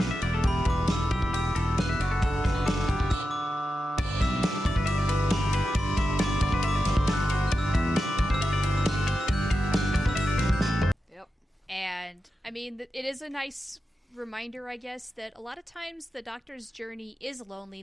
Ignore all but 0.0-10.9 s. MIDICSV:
0, 0, Header, 1, 6, 480
1, 0, Start_track
1, 0, Tempo, 441826
1, 481, Time_signature, 4, 2, 24, 8
1, 11861, End_track
2, 0, Start_track
2, 0, Title_t, "Glockenspiel"
2, 0, Program_c, 0, 9
2, 516, Note_on_c, 0, 83, 76
2, 723, Note_off_c, 0, 83, 0
2, 757, Note_on_c, 0, 86, 78
2, 857, Note_off_c, 0, 86, 0
2, 995, Note_on_c, 0, 88, 83
2, 1216, Note_off_c, 0, 88, 0
2, 1229, Note_on_c, 0, 88, 77
2, 1464, Note_off_c, 0, 88, 0
2, 1477, Note_on_c, 0, 88, 85
2, 1910, Note_off_c, 0, 88, 0
2, 1957, Note_on_c, 0, 90, 95
2, 2410, Note_on_c, 0, 88, 86
2, 2437, Note_off_c, 0, 90, 0
2, 2884, Note_on_c, 0, 86, 79
2, 2905, Note_off_c, 0, 88, 0
2, 3370, Note_on_c, 0, 88, 79
2, 3383, Note_off_c, 0, 86, 0
2, 3595, Note_on_c, 0, 86, 70
2, 3618, Note_off_c, 0, 88, 0
2, 4050, Note_off_c, 0, 86, 0
2, 4587, Note_on_c, 0, 88, 80
2, 5300, Note_on_c, 0, 86, 77
2, 5322, Note_off_c, 0, 88, 0
2, 5785, Note_on_c, 0, 83, 76
2, 5791, Note_off_c, 0, 86, 0
2, 6167, Note_on_c, 0, 86, 55
2, 6195, Note_off_c, 0, 83, 0
2, 6249, Note_off_c, 0, 86, 0
2, 6289, Note_on_c, 0, 84, 81
2, 6766, Note_off_c, 0, 84, 0
2, 6782, Note_on_c, 0, 86, 83
2, 7244, Note_off_c, 0, 86, 0
2, 7257, Note_on_c, 0, 86, 82
2, 7728, Note_off_c, 0, 86, 0
2, 7750, Note_on_c, 0, 90, 91
2, 8058, Note_off_c, 0, 90, 0
2, 8119, Note_on_c, 0, 90, 63
2, 8184, Note_off_c, 0, 90, 0
2, 8238, Note_on_c, 0, 88, 94
2, 8697, Note_off_c, 0, 88, 0
2, 8712, Note_on_c, 0, 86, 85
2, 9050, Note_off_c, 0, 86, 0
2, 9064, Note_on_c, 0, 88, 94
2, 9519, Note_off_c, 0, 88, 0
2, 9532, Note_on_c, 0, 88, 78
2, 9633, Note_off_c, 0, 88, 0
2, 9653, Note_on_c, 0, 90, 89
2, 9966, Note_off_c, 0, 90, 0
2, 10000, Note_on_c, 0, 88, 75
2, 10047, Note_off_c, 0, 88, 0
2, 10136, Note_on_c, 0, 91, 98
2, 10603, Note_off_c, 0, 91, 0
2, 10609, Note_on_c, 0, 90, 96
2, 10956, Note_off_c, 0, 90, 0
2, 10957, Note_on_c, 0, 88, 84
2, 11063, Note_off_c, 0, 88, 0
2, 11087, Note_on_c, 0, 88, 93
2, 11433, Note_off_c, 0, 88, 0
2, 11434, Note_on_c, 0, 91, 86
2, 11536, Note_on_c, 0, 93, 92
2, 11540, Note_off_c, 0, 91, 0
2, 11861, Note_off_c, 0, 93, 0
2, 11861, End_track
3, 0, Start_track
3, 0, Title_t, "Clean electric guitar"
3, 0, Program_c, 1, 27
3, 0, Note_on_c, 1, 71, 70
3, 118, Note_off_c, 1, 71, 0
3, 118, Note_on_c, 1, 76, 59
3, 239, Note_off_c, 1, 76, 0
3, 246, Note_on_c, 1, 74, 69
3, 363, Note_off_c, 1, 74, 0
3, 373, Note_on_c, 1, 69, 65
3, 483, Note_on_c, 1, 67, 85
3, 487, Note_off_c, 1, 69, 0
3, 711, Note_on_c, 1, 71, 62
3, 723, Note_off_c, 1, 67, 0
3, 960, Note_off_c, 1, 71, 0
3, 960, Note_on_c, 1, 69, 66
3, 1202, Note_off_c, 1, 69, 0
3, 1208, Note_on_c, 1, 67, 69
3, 1436, Note_off_c, 1, 67, 0
3, 1449, Note_on_c, 1, 67, 73
3, 1686, Note_off_c, 1, 67, 0
3, 1686, Note_on_c, 1, 69, 65
3, 1926, Note_off_c, 1, 69, 0
3, 1935, Note_on_c, 1, 71, 67
3, 2051, Note_off_c, 1, 71, 0
3, 2055, Note_on_c, 1, 76, 61
3, 2179, Note_off_c, 1, 76, 0
3, 2179, Note_on_c, 1, 74, 67
3, 2293, Note_off_c, 1, 74, 0
3, 2296, Note_on_c, 1, 69, 59
3, 2412, Note_off_c, 1, 69, 0
3, 2425, Note_on_c, 1, 69, 82
3, 2652, Note_off_c, 1, 69, 0
3, 2652, Note_on_c, 1, 71, 63
3, 2890, Note_off_c, 1, 71, 0
3, 2894, Note_on_c, 1, 69, 67
3, 3132, Note_off_c, 1, 69, 0
3, 3132, Note_on_c, 1, 67, 66
3, 3372, Note_off_c, 1, 67, 0
3, 4338, Note_on_c, 1, 74, 93
3, 4571, Note_off_c, 1, 74, 0
3, 4576, Note_on_c, 1, 76, 69
3, 4825, Note_off_c, 1, 76, 0
3, 4825, Note_on_c, 1, 74, 74
3, 5052, Note_off_c, 1, 74, 0
3, 5065, Note_on_c, 1, 74, 76
3, 5177, Note_on_c, 1, 71, 59
3, 5180, Note_off_c, 1, 74, 0
3, 5276, Note_on_c, 1, 76, 77
3, 5295, Note_off_c, 1, 71, 0
3, 5410, Note_off_c, 1, 76, 0
3, 5410, Note_on_c, 1, 74, 69
3, 5528, Note_on_c, 1, 71, 72
3, 5532, Note_off_c, 1, 74, 0
3, 5772, Note_off_c, 1, 71, 0
3, 5772, Note_on_c, 1, 67, 78
3, 6014, Note_off_c, 1, 67, 0
3, 6014, Note_on_c, 1, 71, 73
3, 6254, Note_off_c, 1, 71, 0
3, 6257, Note_on_c, 1, 74, 91
3, 6489, Note_off_c, 1, 74, 0
3, 6493, Note_on_c, 1, 76, 71
3, 6730, Note_off_c, 1, 76, 0
3, 6734, Note_on_c, 1, 74, 82
3, 6966, Note_off_c, 1, 74, 0
3, 6979, Note_on_c, 1, 74, 72
3, 7096, Note_off_c, 1, 74, 0
3, 7101, Note_on_c, 1, 71, 64
3, 7213, Note_on_c, 1, 76, 77
3, 7217, Note_off_c, 1, 71, 0
3, 7339, Note_off_c, 1, 76, 0
3, 7339, Note_on_c, 1, 74, 69
3, 7460, Note_off_c, 1, 74, 0
3, 7460, Note_on_c, 1, 72, 76
3, 7696, Note_off_c, 1, 72, 0
3, 7702, Note_on_c, 1, 69, 80
3, 7932, Note_off_c, 1, 69, 0
3, 7932, Note_on_c, 1, 72, 75
3, 8171, Note_on_c, 1, 74, 91
3, 8172, Note_off_c, 1, 72, 0
3, 8404, Note_off_c, 1, 74, 0
3, 8408, Note_on_c, 1, 76, 73
3, 8647, Note_off_c, 1, 76, 0
3, 8652, Note_on_c, 1, 74, 74
3, 8883, Note_off_c, 1, 74, 0
3, 8896, Note_on_c, 1, 74, 78
3, 9013, Note_off_c, 1, 74, 0
3, 9021, Note_on_c, 1, 72, 67
3, 9140, Note_off_c, 1, 72, 0
3, 9140, Note_on_c, 1, 76, 76
3, 9255, Note_off_c, 1, 76, 0
3, 9264, Note_on_c, 1, 74, 73
3, 9381, Note_off_c, 1, 74, 0
3, 9381, Note_on_c, 1, 72, 70
3, 9610, Note_off_c, 1, 72, 0
3, 9610, Note_on_c, 1, 69, 70
3, 9853, Note_off_c, 1, 69, 0
3, 9853, Note_on_c, 1, 72, 67
3, 10082, Note_off_c, 1, 72, 0
3, 10082, Note_on_c, 1, 74, 89
3, 10324, Note_off_c, 1, 74, 0
3, 10324, Note_on_c, 1, 76, 72
3, 10562, Note_off_c, 1, 76, 0
3, 10562, Note_on_c, 1, 74, 81
3, 10788, Note_off_c, 1, 74, 0
3, 10801, Note_on_c, 1, 74, 74
3, 10922, Note_off_c, 1, 74, 0
3, 10922, Note_on_c, 1, 71, 63
3, 11028, Note_off_c, 1, 71, 0
3, 11032, Note_on_c, 1, 76, 77
3, 11155, Note_off_c, 1, 76, 0
3, 11160, Note_on_c, 1, 74, 71
3, 11276, Note_on_c, 1, 72, 72
3, 11280, Note_off_c, 1, 74, 0
3, 11525, Note_off_c, 1, 72, 0
3, 11525, Note_on_c, 1, 69, 75
3, 11761, Note_off_c, 1, 69, 0
3, 11766, Note_on_c, 1, 72, 71
3, 11861, Note_off_c, 1, 72, 0
3, 11861, End_track
4, 0, Start_track
4, 0, Title_t, "Clean electric guitar"
4, 0, Program_c, 2, 27
4, 0, Note_on_c, 2, 41, 54
4, 0, Note_on_c, 2, 50, 47
4, 0, Note_on_c, 2, 57, 55
4, 0, Note_on_c, 2, 62, 55
4, 0, Note_on_c, 2, 65, 59
4, 211, Note_off_c, 2, 65, 0
4, 217, Note_off_c, 2, 57, 0
4, 238, Note_off_c, 2, 41, 0
4, 247, Note_on_c, 2, 40, 61
4, 257, Note_on_c, 2, 64, 51
4, 281, Note_off_c, 2, 62, 0
4, 360, Note_off_c, 2, 64, 0
4, 360, Note_on_c, 2, 67, 50
4, 476, Note_off_c, 2, 50, 0
4, 483, Note_on_c, 2, 52, 62
4, 724, Note_on_c, 2, 55, 55
4, 947, Note_off_c, 2, 52, 0
4, 960, Note_on_c, 2, 52, 58
4, 1202, Note_off_c, 2, 55, 0
4, 1215, Note_on_c, 2, 55, 52
4, 1444, Note_off_c, 2, 67, 0
4, 1459, Note_on_c, 2, 67, 63
4, 1909, Note_off_c, 2, 40, 0
4, 1922, Note_on_c, 2, 40, 59
4, 2137, Note_off_c, 2, 52, 0
4, 2145, Note_off_c, 2, 67, 0
4, 2165, Note_off_c, 2, 40, 0
4, 2171, Note_on_c, 2, 42, 64
4, 2173, Note_off_c, 2, 55, 0
4, 2181, Note_on_c, 2, 66, 58
4, 2418, Note_on_c, 2, 50, 59
4, 2649, Note_on_c, 2, 55, 52
4, 2765, Note_off_c, 2, 55, 0
4, 2765, Note_on_c, 2, 57, 45
4, 2874, Note_off_c, 2, 50, 0
4, 2887, Note_on_c, 2, 50, 58
4, 3106, Note_off_c, 2, 57, 0
4, 3110, Note_on_c, 2, 55, 47
4, 3246, Note_off_c, 2, 55, 0
4, 3246, Note_on_c, 2, 57, 43
4, 3344, Note_off_c, 2, 42, 0
4, 3349, Note_off_c, 2, 66, 0
4, 3368, Note_off_c, 2, 57, 0
4, 4321, Note_on_c, 2, 43, 72
4, 4564, Note_on_c, 2, 55, 57
4, 4810, Note_on_c, 2, 62, 58
4, 5032, Note_off_c, 2, 50, 0
4, 5036, Note_on_c, 2, 52, 52
4, 5265, Note_off_c, 2, 55, 0
4, 5278, Note_on_c, 2, 55, 64
4, 5498, Note_off_c, 2, 52, 0
4, 5511, Note_on_c, 2, 52, 64
4, 5755, Note_off_c, 2, 62, 0
4, 5768, Note_on_c, 2, 62, 58
4, 6006, Note_on_c, 2, 67, 62
4, 6214, Note_off_c, 2, 52, 0
4, 6219, Note_off_c, 2, 43, 0
4, 6221, Note_off_c, 2, 67, 0
4, 6222, Note_off_c, 2, 62, 0
4, 6237, Note_on_c, 2, 43, 70
4, 6246, Note_off_c, 2, 55, 0
4, 6478, Note_on_c, 2, 57, 55
4, 6728, Note_on_c, 2, 60, 65
4, 6953, Note_on_c, 2, 50, 57
4, 7195, Note_off_c, 2, 57, 0
4, 7200, Note_on_c, 2, 57, 58
4, 7423, Note_off_c, 2, 50, 0
4, 7436, Note_on_c, 2, 50, 68
4, 7677, Note_off_c, 2, 60, 0
4, 7690, Note_on_c, 2, 60, 58
4, 7940, Note_on_c, 2, 66, 68
4, 8134, Note_off_c, 2, 43, 0
4, 8136, Note_off_c, 2, 57, 0
4, 8142, Note_off_c, 2, 60, 0
4, 8147, Note_off_c, 2, 66, 0
4, 8163, Note_off_c, 2, 50, 0
4, 8167, Note_on_c, 2, 43, 77
4, 8172, Note_on_c, 2, 52, 62
4, 8181, Note_on_c, 2, 55, 68
4, 8190, Note_on_c, 2, 60, 66
4, 8197, Note_on_c, 2, 67, 61
4, 8407, Note_off_c, 2, 55, 0
4, 8411, Note_on_c, 2, 55, 59
4, 8618, Note_off_c, 2, 60, 0
4, 8631, Note_on_c, 2, 60, 60
4, 8867, Note_off_c, 2, 52, 0
4, 8880, Note_on_c, 2, 52, 59
4, 9123, Note_off_c, 2, 55, 0
4, 9127, Note_on_c, 2, 55, 60
4, 9349, Note_off_c, 2, 52, 0
4, 9362, Note_on_c, 2, 52, 70
4, 9599, Note_off_c, 2, 60, 0
4, 9623, Note_on_c, 2, 60, 61
4, 9845, Note_off_c, 2, 67, 0
4, 9849, Note_on_c, 2, 67, 66
4, 10054, Note_off_c, 2, 52, 0
4, 10065, Note_off_c, 2, 60, 0
4, 10077, Note_off_c, 2, 43, 0
4, 10081, Note_on_c, 2, 43, 70
4, 10318, Note_off_c, 2, 55, 0
4, 10323, Note_on_c, 2, 59, 53
4, 10553, Note_on_c, 2, 62, 63
4, 10803, Note_on_c, 2, 50, 57
4, 11008, Note_off_c, 2, 62, 0
4, 11013, Note_off_c, 2, 59, 0
4, 11024, Note_off_c, 2, 43, 0
4, 11028, Note_on_c, 2, 43, 73
4, 11043, Note_off_c, 2, 50, 0
4, 11302, Note_on_c, 2, 55, 63
4, 11517, Note_on_c, 2, 60, 59
4, 11756, Note_on_c, 2, 52, 61
4, 11861, Note_off_c, 2, 43, 0
4, 11861, Note_off_c, 2, 52, 0
4, 11861, Note_off_c, 2, 55, 0
4, 11861, Note_off_c, 2, 60, 0
4, 11861, Note_off_c, 2, 67, 0
4, 11861, End_track
5, 0, Start_track
5, 0, Title_t, "Fingered electric bass"
5, 0, Program_c, 3, 33
5, 240, Note_on_c, 3, 28, 81
5, 688, Note_off_c, 3, 28, 0
5, 713, Note_on_c, 3, 28, 74
5, 1166, Note_off_c, 3, 28, 0
5, 1207, Note_on_c, 3, 35, 85
5, 1317, Note_off_c, 3, 35, 0
5, 1325, Note_on_c, 3, 28, 73
5, 1661, Note_off_c, 3, 28, 0
5, 1690, Note_on_c, 3, 28, 73
5, 2137, Note_off_c, 3, 28, 0
5, 2168, Note_on_c, 3, 30, 81
5, 2616, Note_off_c, 3, 30, 0
5, 2658, Note_on_c, 3, 30, 69
5, 3102, Note_off_c, 3, 30, 0
5, 3134, Note_on_c, 3, 30, 83
5, 3244, Note_off_c, 3, 30, 0
5, 3260, Note_on_c, 3, 30, 72
5, 3367, Note_off_c, 3, 30, 0
5, 4329, Note_on_c, 3, 31, 98
5, 4555, Note_off_c, 3, 31, 0
5, 4568, Note_on_c, 3, 35, 79
5, 4794, Note_off_c, 3, 35, 0
5, 5055, Note_on_c, 3, 31, 91
5, 5161, Note_off_c, 3, 31, 0
5, 5167, Note_on_c, 3, 31, 86
5, 6087, Note_off_c, 3, 31, 0
5, 6244, Note_on_c, 3, 31, 97
5, 6472, Note_off_c, 3, 31, 0
5, 6490, Note_on_c, 3, 31, 90
5, 6939, Note_off_c, 3, 31, 0
5, 6965, Note_on_c, 3, 31, 91
5, 7081, Note_off_c, 3, 31, 0
5, 7089, Note_on_c, 3, 31, 92
5, 7426, Note_off_c, 3, 31, 0
5, 7447, Note_on_c, 3, 31, 87
5, 7561, Note_off_c, 3, 31, 0
5, 7567, Note_on_c, 3, 31, 84
5, 8127, Note_off_c, 3, 31, 0
5, 8173, Note_on_c, 3, 31, 99
5, 8396, Note_off_c, 3, 31, 0
5, 8414, Note_on_c, 3, 40, 78
5, 8636, Note_off_c, 3, 40, 0
5, 8891, Note_on_c, 3, 31, 93
5, 9002, Note_off_c, 3, 31, 0
5, 9012, Note_on_c, 3, 31, 86
5, 9925, Note_off_c, 3, 31, 0
5, 10092, Note_on_c, 3, 31, 107
5, 10312, Note_off_c, 3, 31, 0
5, 10325, Note_on_c, 3, 31, 83
5, 10771, Note_off_c, 3, 31, 0
5, 10812, Note_on_c, 3, 31, 96
5, 10919, Note_off_c, 3, 31, 0
5, 10924, Note_on_c, 3, 31, 96
5, 11032, Note_off_c, 3, 31, 0
5, 11038, Note_on_c, 3, 31, 87
5, 11263, Note_off_c, 3, 31, 0
5, 11269, Note_on_c, 3, 35, 76
5, 11490, Note_off_c, 3, 35, 0
5, 11507, Note_on_c, 3, 33, 81
5, 11728, Note_off_c, 3, 33, 0
5, 11755, Note_on_c, 3, 31, 76
5, 11861, Note_off_c, 3, 31, 0
5, 11861, End_track
6, 0, Start_track
6, 0, Title_t, "Drums"
6, 0, Note_on_c, 9, 38, 101
6, 105, Note_off_c, 9, 38, 0
6, 235, Note_on_c, 9, 51, 51
6, 344, Note_off_c, 9, 51, 0
6, 473, Note_on_c, 9, 51, 68
6, 477, Note_on_c, 9, 36, 97
6, 582, Note_off_c, 9, 51, 0
6, 586, Note_off_c, 9, 36, 0
6, 707, Note_on_c, 9, 51, 54
6, 717, Note_on_c, 9, 36, 75
6, 816, Note_off_c, 9, 51, 0
6, 826, Note_off_c, 9, 36, 0
6, 951, Note_on_c, 9, 51, 66
6, 959, Note_on_c, 9, 38, 93
6, 1060, Note_off_c, 9, 51, 0
6, 1067, Note_off_c, 9, 38, 0
6, 1204, Note_on_c, 9, 51, 51
6, 1206, Note_on_c, 9, 36, 61
6, 1313, Note_off_c, 9, 51, 0
6, 1315, Note_off_c, 9, 36, 0
6, 1329, Note_on_c, 9, 36, 62
6, 1437, Note_off_c, 9, 36, 0
6, 1457, Note_on_c, 9, 51, 70
6, 1565, Note_off_c, 9, 51, 0
6, 1692, Note_on_c, 9, 51, 52
6, 1801, Note_off_c, 9, 51, 0
6, 1934, Note_on_c, 9, 51, 71
6, 1942, Note_on_c, 9, 38, 95
6, 2043, Note_off_c, 9, 51, 0
6, 2050, Note_off_c, 9, 38, 0
6, 2179, Note_on_c, 9, 51, 51
6, 2288, Note_off_c, 9, 51, 0
6, 2417, Note_on_c, 9, 36, 98
6, 2421, Note_on_c, 9, 51, 70
6, 2525, Note_off_c, 9, 36, 0
6, 2530, Note_off_c, 9, 51, 0
6, 2659, Note_on_c, 9, 36, 72
6, 2668, Note_on_c, 9, 51, 57
6, 2676, Note_on_c, 9, 38, 31
6, 2768, Note_off_c, 9, 36, 0
6, 2777, Note_off_c, 9, 51, 0
6, 2784, Note_off_c, 9, 38, 0
6, 2906, Note_on_c, 9, 51, 72
6, 2914, Note_on_c, 9, 38, 92
6, 3015, Note_off_c, 9, 51, 0
6, 3022, Note_off_c, 9, 38, 0
6, 3030, Note_on_c, 9, 38, 30
6, 3137, Note_on_c, 9, 36, 67
6, 3139, Note_off_c, 9, 38, 0
6, 3144, Note_on_c, 9, 51, 54
6, 3245, Note_off_c, 9, 36, 0
6, 3253, Note_off_c, 9, 51, 0
6, 3259, Note_on_c, 9, 36, 65
6, 3368, Note_off_c, 9, 36, 0
6, 3379, Note_on_c, 9, 36, 81
6, 3380, Note_on_c, 9, 49, 73
6, 3488, Note_off_c, 9, 36, 0
6, 3489, Note_off_c, 9, 49, 0
6, 4326, Note_on_c, 9, 49, 103
6, 4329, Note_on_c, 9, 36, 96
6, 4435, Note_off_c, 9, 49, 0
6, 4438, Note_off_c, 9, 36, 0
6, 4572, Note_on_c, 9, 36, 81
6, 4577, Note_on_c, 9, 51, 63
6, 4585, Note_on_c, 9, 38, 33
6, 4681, Note_off_c, 9, 36, 0
6, 4686, Note_off_c, 9, 51, 0
6, 4693, Note_off_c, 9, 38, 0
6, 4814, Note_on_c, 9, 51, 78
6, 4822, Note_on_c, 9, 38, 102
6, 4923, Note_off_c, 9, 51, 0
6, 4931, Note_off_c, 9, 38, 0
6, 5052, Note_on_c, 9, 36, 73
6, 5060, Note_on_c, 9, 51, 65
6, 5161, Note_off_c, 9, 36, 0
6, 5169, Note_off_c, 9, 51, 0
6, 5171, Note_on_c, 9, 36, 64
6, 5280, Note_off_c, 9, 36, 0
6, 5289, Note_on_c, 9, 51, 81
6, 5398, Note_off_c, 9, 51, 0
6, 5530, Note_on_c, 9, 51, 69
6, 5639, Note_off_c, 9, 51, 0
6, 5762, Note_on_c, 9, 51, 87
6, 5770, Note_on_c, 9, 38, 108
6, 5871, Note_off_c, 9, 51, 0
6, 5879, Note_off_c, 9, 38, 0
6, 6007, Note_on_c, 9, 51, 70
6, 6116, Note_off_c, 9, 51, 0
6, 6244, Note_on_c, 9, 51, 92
6, 6247, Note_on_c, 9, 36, 104
6, 6353, Note_off_c, 9, 51, 0
6, 6356, Note_off_c, 9, 36, 0
6, 6488, Note_on_c, 9, 36, 82
6, 6489, Note_on_c, 9, 51, 74
6, 6497, Note_on_c, 9, 38, 32
6, 6596, Note_off_c, 9, 36, 0
6, 6598, Note_off_c, 9, 51, 0
6, 6606, Note_off_c, 9, 38, 0
6, 6724, Note_on_c, 9, 51, 97
6, 6732, Note_on_c, 9, 38, 101
6, 6833, Note_off_c, 9, 51, 0
6, 6840, Note_off_c, 9, 38, 0
6, 6962, Note_on_c, 9, 51, 67
6, 6966, Note_on_c, 9, 36, 73
6, 7071, Note_off_c, 9, 51, 0
6, 7074, Note_off_c, 9, 36, 0
6, 7087, Note_on_c, 9, 36, 69
6, 7196, Note_off_c, 9, 36, 0
6, 7199, Note_on_c, 9, 51, 89
6, 7308, Note_off_c, 9, 51, 0
6, 7444, Note_on_c, 9, 51, 70
6, 7452, Note_on_c, 9, 38, 33
6, 7553, Note_off_c, 9, 51, 0
6, 7561, Note_off_c, 9, 38, 0
6, 7569, Note_on_c, 9, 36, 75
6, 7678, Note_off_c, 9, 36, 0
6, 7685, Note_on_c, 9, 51, 89
6, 7692, Note_on_c, 9, 38, 100
6, 7793, Note_off_c, 9, 51, 0
6, 7801, Note_off_c, 9, 38, 0
6, 7926, Note_on_c, 9, 51, 64
6, 8035, Note_off_c, 9, 51, 0
6, 8165, Note_on_c, 9, 51, 85
6, 8174, Note_on_c, 9, 36, 107
6, 8273, Note_off_c, 9, 51, 0
6, 8282, Note_off_c, 9, 36, 0
6, 8416, Note_on_c, 9, 36, 78
6, 8418, Note_on_c, 9, 51, 64
6, 8525, Note_off_c, 9, 36, 0
6, 8527, Note_off_c, 9, 51, 0
6, 8648, Note_on_c, 9, 51, 80
6, 8656, Note_on_c, 9, 38, 106
6, 8757, Note_off_c, 9, 51, 0
6, 8765, Note_off_c, 9, 38, 0
6, 8891, Note_on_c, 9, 51, 63
6, 8897, Note_on_c, 9, 36, 72
6, 9000, Note_off_c, 9, 51, 0
6, 9005, Note_off_c, 9, 36, 0
6, 9018, Note_on_c, 9, 36, 65
6, 9127, Note_off_c, 9, 36, 0
6, 9146, Note_on_c, 9, 51, 90
6, 9255, Note_off_c, 9, 51, 0
6, 9380, Note_on_c, 9, 51, 66
6, 9489, Note_off_c, 9, 51, 0
6, 9621, Note_on_c, 9, 51, 90
6, 9629, Note_on_c, 9, 38, 101
6, 9730, Note_off_c, 9, 51, 0
6, 9737, Note_off_c, 9, 38, 0
6, 9860, Note_on_c, 9, 51, 63
6, 9969, Note_off_c, 9, 51, 0
6, 10084, Note_on_c, 9, 51, 88
6, 10091, Note_on_c, 9, 36, 98
6, 10193, Note_off_c, 9, 51, 0
6, 10200, Note_off_c, 9, 36, 0
6, 10330, Note_on_c, 9, 36, 78
6, 10331, Note_on_c, 9, 51, 70
6, 10439, Note_off_c, 9, 36, 0
6, 10440, Note_off_c, 9, 51, 0
6, 10576, Note_on_c, 9, 51, 85
6, 10583, Note_on_c, 9, 38, 112
6, 10684, Note_off_c, 9, 51, 0
6, 10692, Note_off_c, 9, 38, 0
6, 10808, Note_on_c, 9, 36, 76
6, 10814, Note_on_c, 9, 51, 70
6, 10917, Note_off_c, 9, 36, 0
6, 10923, Note_off_c, 9, 51, 0
6, 10926, Note_on_c, 9, 36, 76
6, 11035, Note_off_c, 9, 36, 0
6, 11047, Note_on_c, 9, 51, 87
6, 11156, Note_off_c, 9, 51, 0
6, 11288, Note_on_c, 9, 51, 68
6, 11296, Note_on_c, 9, 38, 31
6, 11397, Note_off_c, 9, 51, 0
6, 11401, Note_on_c, 9, 36, 81
6, 11405, Note_off_c, 9, 38, 0
6, 11510, Note_off_c, 9, 36, 0
6, 11522, Note_on_c, 9, 38, 62
6, 11631, Note_off_c, 9, 38, 0
6, 11751, Note_on_c, 9, 45, 87
6, 11860, Note_off_c, 9, 45, 0
6, 11861, End_track
0, 0, End_of_file